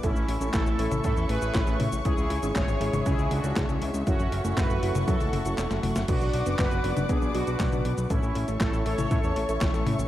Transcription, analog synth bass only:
\new Staff \with { instrumentName = "Analog synth bass" } { \clef bass \time 4/4 \key a \major \tempo 4 = 119 a,,16 a,,16 a,,16 a,,16 a,,16 a,,16 a,,16 a,,16 a,16 e,16 a,,16 a,,16 a,,16 a,,16 a,16 a,,16 | cis,16 cis,16 cis,16 gis,,16 gis,,16 gis,,16 gis,,16 gis,,16 cis,16 cis,16 cis,16 cis,16 cis,16 cis,16 cis,16 cis,16 | fis,,16 fis,,16 fis,,16 fis,,16 fis,,16 fis,,16 fis,,16 fis,,16 fis,16 cis,16 fis,,16 fis,,16 e,,16 fis,,16 fis,,16 fis,,16 | b,,16 b,,16 b,,16 fis,,16 fis,,16 fis,,16 fis,,16 fis,,16 b,,16 b,,16 b,,16 b,,16 b,,16 b,,16 b,,16 b,,16 |
a,,16 a,,16 a,,16 a,,16 a,,16 a,,16 a,,16 a,,16 a,16 e,16 a,,16 a,,16 a,,16 a,,16 a,16 a,,16 | }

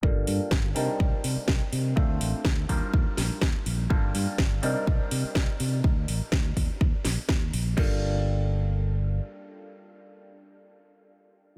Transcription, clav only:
\new Staff \with { instrumentName = "Clav" } { \time 4/4 \key g \minor \tempo 4 = 124 <g bes d' f' a'>4. <g c' d' ees' bes'>2~ <g c' d' ees' bes'>8 | <a c' d' f' a'>4. <g d' ees' f' bes'>2~ <g d' ees' f' bes'>8 | <g bes d' f' a'>4. <g c' d' ees' bes'>2~ <g c' d' ees' bes'>8 | r1 |
<g bes d' f' a'>1~ | <g bes d' f' a'>1 | }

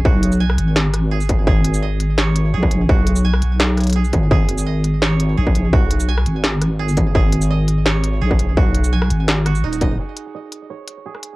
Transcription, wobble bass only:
\new Staff \with { instrumentName = "Wobble bass" } { \clef bass \time 4/4 \key gis \minor \tempo 4 = 169 b,,4. gis,,2~ gis,,8 | gis,,2. ais,,4 | b,,4. b,,2 gis,,8 | gis,,2. ais,,4 |
b,,4. gis,,2~ gis,,8 | gis,,2. ais,,4 | b,,4. gis,,4. dis,,4 | r1 | }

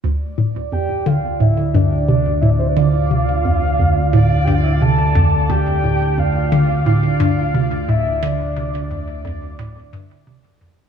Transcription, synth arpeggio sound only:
\new Staff \with { instrumentName = "Synth arpeggio sound" } { \clef bass \time 4/4 \key d \minor \tempo 4 = 88 d,8 a,8 f,8 d8 a,8 g,8 c8 a,8 | d8 c8 f,8 f,8 a,8 g,8 c8 f,8 | d,8 a,8 f,8 d8 a,8 g,8 c8 a,8 | d8 c8 f,8 f,8 a,8 g,8 c8 f,8 | }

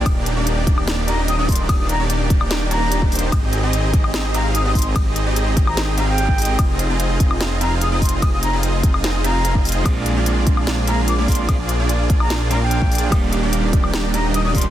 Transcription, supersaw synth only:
\new Staff \with { instrumentName = "Supersaw synth" } { \time 4/4 \key ees \major \tempo 4 = 147 <bes d' ees' g' d''>8. <bes d' ees' g' d''>8. <bes d' ees' g' d''>8 <bes d' ees' g' d''>8 <bes d' ees' g' ees''>8. <bes d' ees' g' d''>8. | <bes d' ees' g' d''>8. <bes d' ees' g' d''>8. <bes d' ees' g' d''>8 <bes d' ees' g' d''>8 <bes d' ees' g' d''>8. <bes d' ees' g' c''>8. | <c' ees' g' aes' ees''>8. <c' ees' g' aes' ees''>8. <c' ees' g' aes' ees''>8 <c' ees' g' aes' ees''>8 <c' ees' g' aes' f''>8. <c' ees' g' aes' ees''>8. | <c' ees' g' aes' ees''>8. <c' ees' g' aes' ees''>8. <c' ees' g' aes' ees''>8 <c' ees' g' aes' ees''>8 <c' ees' g' aes' f''>8. <c' ees' g' aes' ees''>8. |
<c' ees' f' aes' ees''>8. <c' ees' f' aes' ees''>8. <c' ees' f' aes' ees''>8 <c' ees' f' aes' ees''>8 <c' ees' f' aes' f''>8. <c' ees' f' aes' ees''>8. | <c' ees' f' aes' ees''>8. <c' ees' f' aes' ees''>8. <c' ees' f' aes' ees''>8 <c' ees' f' aes' ees''>8 <c' ees' f' aes' f''>8. <c' ees' f' aes' ees''>8. | <bes d' f' aes' d''>8. <bes d' f' aes' d''>8. <bes d' f' aes' d''>8 <bes d' f' aes' d''>8 <bes d' f' aes' f''>8. <bes d' f' aes' d''>8. | <bes d' f' aes' d''>8. <bes d' f' aes' d''>8. <bes d' f' aes' d''>8 <bes d' f' aes' d''>8 <bes d' f' aes' f''>8. <bes d' f' aes' d''>8. |
<bes d' ees' g' d''>8. <bes d' ees' g' d''>8. <bes d' ees' g' d''>8 <bes d' ees' g' d''>8 <bes d' ees' g' ees''>8. <bes d' ees' g' d''>8. | }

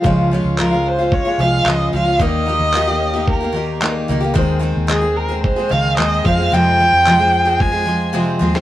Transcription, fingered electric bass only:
\new Staff \with { instrumentName = "Fingered electric bass" } { \clef bass \time 4/4 \key des \lydian \tempo 4 = 111 des,8. des,4. r16 c,8 des,8 des,8 | ees,8. ees,2~ ees,8. des,8 | ees,8. ees,4. r16 des,8 ees,8 f,8 | f,8. f,2~ f,8. ees,8 | }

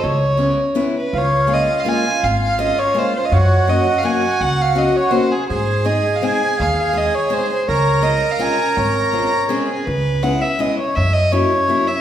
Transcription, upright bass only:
\new Staff \with { instrumentName = "Upright bass" } { \clef bass \time 3/4 \key cis \minor \tempo 4 = 165 cis,2 r4 | \key des \major des,2 r4 | aes,,2 r4 | ges,2 r4 |
des,2 r4 | aes,2 r4 | ees,2 r4 | des,2 r4 |
aes,,2 r4 | \key cis \minor cis,2 r4 | fis,2 r4 | }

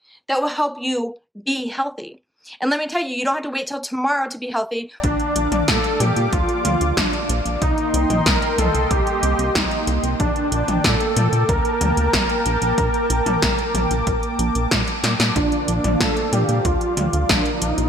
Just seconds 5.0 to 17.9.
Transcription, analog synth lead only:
\new Staff \with { instrumentName = "Analog synth lead" } { \time 4/4 \key g \minor \tempo 4 = 93 d'4 a'8 g'8 f'4 d'8 r8 | ees'4 bes'8 a'8 g'4 ees'8 r8 | d'4 a'4 bes'2~ | bes'2. r4 |
d'4 a'8 g'8 f'4 d'8 ees'8 | }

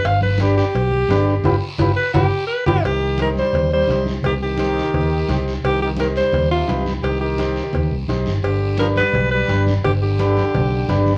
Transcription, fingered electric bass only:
\new Staff \with { instrumentName = "Fingered electric bass" } { \clef bass \time 4/4 \key c \minor \tempo 4 = 172 g,,2 b,,4 g,,4 | g,,8 r8 g,,8 r8 g,,8 r4 g,,8 | c,2 ees,4 c,4 | c,2 ees,4 c,4 |
c,2 ees,4 c,4 | c,2 ees,8 c,8 b,,8 g,,8 | g,,2 b,,4 g,,4 | g,,2 b,,4 g,,4 | }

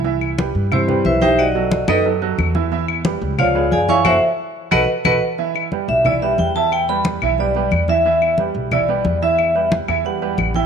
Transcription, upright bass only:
\new Staff \with { instrumentName = "Upright bass" } { \clef bass \time 4/4 \key e \minor \tempo 4 = 180 c,4. g,4. b,,4~ | b,,4. fis,4. e,4~ | e,4. cis,4. fis,4 | fis,,8 r4. b,,8 r8 b,,8 r8 |
r4. b,,4. e,4~ | e,4. b,,4. e,4~ | e,4. b,,4. e,4~ | e,4. e,4. a,,4 | }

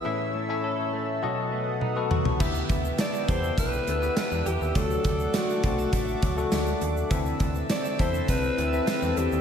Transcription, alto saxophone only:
\new Staff \with { instrumentName = "Alto saxophone" } { \time 4/4 \key b \minor \tempo 4 = 102 r1 | \key e \minor r4 d''8 c''8 b'4 b'8 g'8 | a'4 fis'8 fis'2 r8 | r4 d''8 c''8 b'4 b'8 g'8 | }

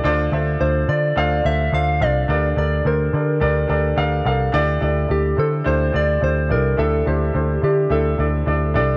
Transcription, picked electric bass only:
\new Staff \with { instrumentName = "Picked electric bass" } { \clef bass \time 4/4 \key a \phrygian \tempo 4 = 107 d,8 d,8 d,8 d8 d,8 d,8 d,8 c,8 | d,8 d,8 d,8 d8 d,8 d,8 d,8 c,8 | d,8 d,8 d,8 d8 d,8 d,8 d,8 c,8 | d,8 d,8 d,8 d8 d,8 d,8 d,8 c,8 | }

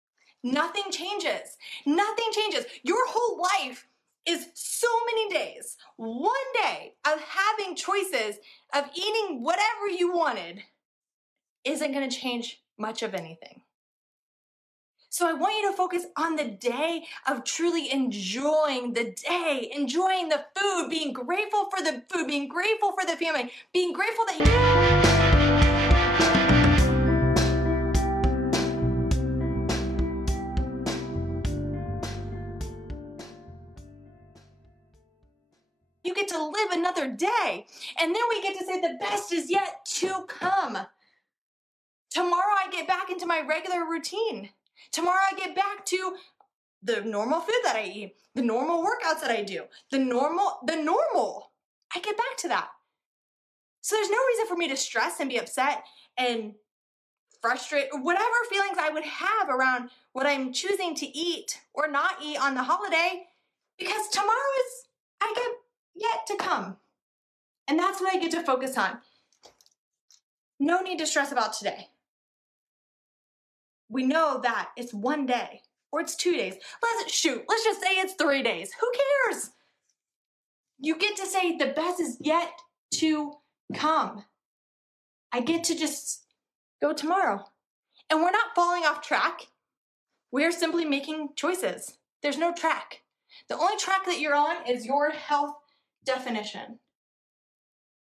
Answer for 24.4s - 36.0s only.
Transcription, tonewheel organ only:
<<
  \new Staff \with { instrumentName = "Tonewheel organ" } { \time 4/4 \key g \mixolydian \tempo 4 = 103 << { d'''1 | \key c \major g'1~ | g'1~ | g'1~ |
g'1 | } \\ { a''1 | e'1~ | e'1 | f'1 |
e''1 | } >> }
  \new Staff \with { instrumentName = "Tonewheel organ" } { \time 4/4 \key g \mixolydian <b' f''>1 | \key c \major <c g b>1~ | <c g b>1 | <d a bes>1~ |
<d a bes>1 | }
>>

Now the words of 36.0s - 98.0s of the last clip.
you get to live another day. And then we get to say the best is yet to come. Tomorrow I get back into my regular routine. Tomorrow I get back to the normal food that I eat, the normal workouts that I do, the normal, the normal. I get back to that. So there's no reason for me to stress and be upset and frustrate whatever feelings I would have around what I'm choosing to eat or not eat on the holiday because tomorrow is I get yet to come. And that's what I get to focus on. No need to stress about today. We know that it's one day or it's two days. Let's shoot, let's just say it's three days. Who cares? You get to say the best is yet to come. I get to just go tomorrow. And we're not falling off track. We're simply making choices. There's no track. The only track that you're on is your health definition.